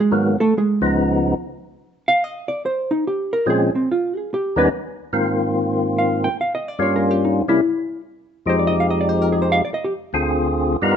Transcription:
0.00 G#3 G#4
0.11 G#2 D#3 F#3 A#3 B3
0.40 A3 A4
0.57 G#3 G#4
0.81 C#2 C#3 F3 B3 D#4
2.08 F5
2.24 D#5
2.48 D5
2.66 C5
2.91 D#4
3.07 G4
3.33 A#4
3.46 A#2 F3 G#3 C4 C#4 G#4
3.75 C4
3.92 F4
4.17 G#4
4.34 G4
4.56 D#2 D#3 G3 B3 C#4 D#4 B4
5.13 G#2 D#3 A#3 C4 F4
5.98 F5
6.24 G5
6.41 F5
6.55 D#5
6.68 D5
6.79 G2 G3 A#3 C#4 F4 C#5
6.96 A#4
7.11 G4
7.25 D#4
7.48 C3 G3 A#3 C#4 E4
8.46 F2 F3 G#3 D#4 G4 C5
8.59 D5
8.67 D#5
8.80 F5
8.90 D#5
9.01 D5
9.09 C5
9.22 A#4
9.32 G#4
9.42 C5
9.52 F5
9.65 D5
9.74 D#5
9.84 G4
10.13 D2 D3 C4 F4 G#4
10.82 G2 G3 B3 D#4 F4 A#4

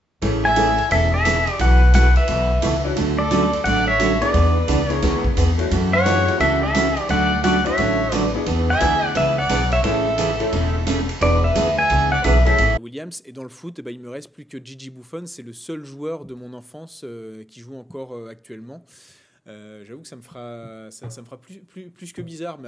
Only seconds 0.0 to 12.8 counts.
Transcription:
0.22 A1 C#3 E3 A3 C#4 E4 G#4, ride
0.45 E5 G#5
0.56 C#3 E3 A3 C#4 E4 G#4 A4, hi-hat pedal, ride
0.78 ride
0.91 E1 C#3 E3 A3 C#4 G#4 A4 E5, ride
1.14 A4 E5
1.25 C#3 E3 A3 C#4 G#4, hi-hat pedal, ride
1.47 ride
1.59 B1 B2 E3 A3 E4 F#4 B4 F#5, ride
1.94 B2 E3 A3 E4 F#4 B4 F#5, hi-hat pedal, ride
2.16 B4 E5, ride
2.28 B1 B2 E3 A3 E4 F#4, ride
2.62 C#2 B2 E3 A3 E4 F#4, hi-hat pedal, ride
2.84 C#4 D4 E4 F#4
2.96 D2 D3 F#3 A3 C#4 F#4, ride
3.19 A4 D5
3.31 D3 F#3 A3 C#4 F#4, hi-hat pedal, ride
3.53 ride
3.64 A1 D3 F#3 A3 C#4 F#4 D5 F#5, ride
3.88 C#5 E5
3.99 D3 F#3 A3 C#4 F#4, hi-hat pedal, ride
4.21 B3 D4 E4 G#4 B4 D5, ride
4.34 E2 E3 B3 D4 G#4, ride
4.68 C#2 E3 B3 D4 G#4, hi-hat pedal, ride
4.88 B3 D4 E4 G#4 A#4 C#5, ride
5.02 D2 E3 B3 D4 G#4, snare, ride
5.24 kick
5.37 E2 E3 B3 D4 G#4, hi-hat pedal, ride
5.58 A3 C#4 E4 F#4, ride
5.71 F#2 C#3 E3 A3 C#4 F#4, ride
5.93 C#5 F#5
6.05 C#3 E3 G#3 A3 C4 C#4 D#4 F4 F#4, hi-hat pedal, ride
6.28 A3 C#4 E4 F#4, ride
6.40 C#2 C#3 E3 A3 C#4 F#4 A4 E5, ride
6.62 A4 E5
6.74 C#3 E3 A3 C#4 F#4, hi-hat pedal, ride
6.97 ride
7.09 D2 D3 F#3 A3 C#4 F#4 D5 F#5, ride
7.43 D3 F#3 A3 C#4 F#4 D5 F#5, hi-hat pedal, ride
7.65 C#4 D4 E4 F#4 C#5 E5, ride
7.78 A1 D3 F#3 A3 C#4 F#4, ride
8.12 D3 F#3 A3 C#4 F#4 B4 D5, hi-hat pedal, ride
8.35 B3 D4 E4 G#4
8.46 E2 E3 B3 D4 G#4, ride
8.70 E5 G#5
8.80 D2 E3 B3 D4 E4 G#4, hi-hat pedal, ride
9.15 C#2 E3 B3 D4 G#4 B4 E5, ride
9.38 D5 F#5
9.49 B1 E3 B3 D4 G#4, hi-hat pedal, ride
9.72 C#5 E5, ride
9.83 A1 C#3 E3 A3 C#4 E4 G#4 A4 E5, ride
10.18 C#3 E3 A3 C#4 G#4, hi-hat pedal, ride
10.40 A3 C#4 E4 A4, ride
10.52 E1 C#3 E3 A3 C#4 G#4, ride
10.86 C#3 E3 A3 C#4 G#4, hi-hat pedal, ride
11.09 ride
11.21 E1 E3 B3 D4 G#4 B4 D5, ride
11.44 B4 E5
11.55 D2 E3 B3 D4 G#4, hi-hat pedal, ride
11.78 E5 G#5
11.90 C#2 E3 B3 D4 G#4, ride
12.12 D5 F#5
12.24 B1 E3 B3 D4 G#4 B4 E5, hi-hat pedal, ride
12.45 A3 C#4 E4 G#4 A4 E5, ride
12.58 A1 C#3 E3 A3 C#4 G#4, ride

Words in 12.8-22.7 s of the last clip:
Williams, et dans le foot, bah, il me reste plus que Gigi Buffon. C'est le seul joueur de mon enfance qui joue encore actuellement. Euh, J'avoue que ça me fera, ça, me fera plus, plus, plus que bizarre, mais